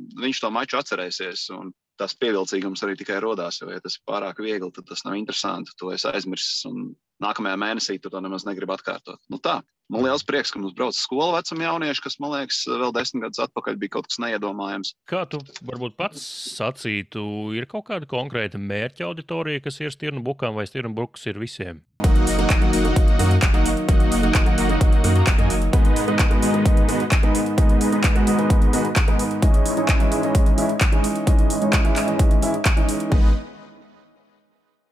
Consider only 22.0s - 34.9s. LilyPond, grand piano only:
\new Staff \with { instrumentName = "Grand piano" } { \clef bass \time 4/4 \key gis \minor \tempo 4 = 130 <dis fis ais dis'>8. <dis fis ais dis'>8 <dis fis ais fis'>8 <dis fis ais dis'>8. <dis fis ais fis'>16 r8 <dis fis ais dis'>8. | <dis fis ais dis'>8. <dis fis ais dis'>8 <dis fis ais fis'>8 <dis fis ais dis'>8. <dis fis ais fis'>16 r8 <dis fis ais dis'>8. | <gis, dis gis b dis'>8. <gis, dis gis b dis'>8 <gis, dis gis b fis'>8 <gis, dis gis b dis'>8. <gis, dis gis b fis'>16 r8 <gis, dis gis b dis'>8. | <gis, dis gis b dis'>8. <gis, dis gis b dis'>8 <gis, dis gis b fis'>8 <gis, dis gis b dis'>8. <gis, dis gis b fis'>16 r8 <gis, dis gis b dis'>8. |
<e gis cis' dis''>8. <e gis cis' dis'>8 <e gis cis' e'>8 <e gis cis' dis''>8. <e gis cis' e'>16 r8 <e gis cis' dis'>8. | <e gis cis' dis''>8. <e gis cis' dis'>8 <e gis cis' e'>8 <e gis cis' dis''>8. <e gis cis' e'>16 r8 <e gis cis' dis'>8. | <dis gis b dis'>8 r2. r8 | }